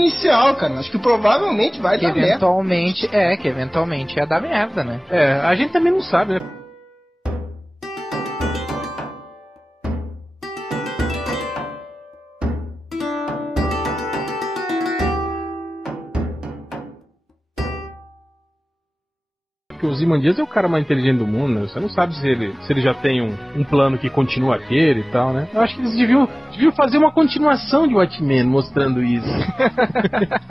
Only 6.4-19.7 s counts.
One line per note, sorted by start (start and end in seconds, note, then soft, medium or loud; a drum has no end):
6.40 7.32 B4 medium
7.26 darbuka dum medium
7.26 frame drum medium
7.83 8.11 G4 medium
7.83 darbuka ka soft
7.97 8.25 A4 medium
8.12 9.37 G4 medium
8.12 darbuka tek medium
8.12 frame drum medium
8.26 9.43 A4 medium
8.40 8.61 B4 medium
8.40 darbuka dum medium
8.40 frame drum medium
8.55 9.60 C5 medium
8.68 8.83 D5 medium
8.68 darbuka tek medium
8.68 frame drum medium
8.84 9.82 D5 medium
8.98 darbuka tek medium
8.98 frame drum medium
9.56 darbuka ka soft
9.84 darbuka dum medium
9.84 frame drum medium
10.42 11.68 G4 medium
10.42 darbuka ka soft
10.57 11.74 A4 medium
10.71 10.92 B4 medium
10.71 frame drum medium
10.86 11.06 C5 medium
10.99 11.28 B4 medium
10.99 frame drum medium
10.99 darbuka dum medium
11.10 12.01 E5 medium
11.14 11.40 D5 medium
11.26 11.39 B4 medium
11.26 11.32 C5 medium
11.26 darbuka tek medium
11.26 frame drum medium
11.33 12.38 C5 medium
11.41 12.39 D5 medium
11.56 darbuka tek medium
11.56 frame drum medium
12.13 darbuka ka soft
12.42 frame drum medium
12.42 darbuka dum medium
12.92 14.31 E4 medium
13.00 14.49 D4 medium
13.28 darbuka tek medium
13.28 frame drum medium
13.56 14.13 G4 medium
13.56 frame drum medium
13.56 darbuka dum medium
13.71 13.98 A4 medium
13.85 14.95 B4 medium
13.85 darbuka tek medium
13.85 frame drum medium
13.98 14.27 A4 medium
14.13 14.41 G4 medium
14.13 darbuka tek medium
14.13 frame drum medium
14.28 15.45 A4 medium
14.41 14.62 G4 medium
14.56 14.85 F#4 medium
14.69 14.80 E4 medium
14.69 darbuka ka soft
14.81 16.20 E4 medium
14.86 15.05 F#4 medium
14.99 16.96 G4 medium
14.99 darbuka dum medium
14.99 frame drum medium
15.14 darbuka ka soft
15.29 darbuka ka soft
15.86 darbuka tek medium
15.86 frame drum medium
16.15 darbuka dum medium
16.15 frame drum medium
16.43 frame drum medium
16.72 darbuka tek medium
16.72 frame drum medium
17.01 darbuka ka soft
17.29 darbuka ka soft
17.58 17.85 G4 medium
17.58 frame drum medium
17.58 darbuka dum medium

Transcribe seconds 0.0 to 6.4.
inicial, cara. Acho que provavelmente vai que dar merda. eventualmente. É, que eventualmente ia dar merda, né? É, a gente também não sabe, né?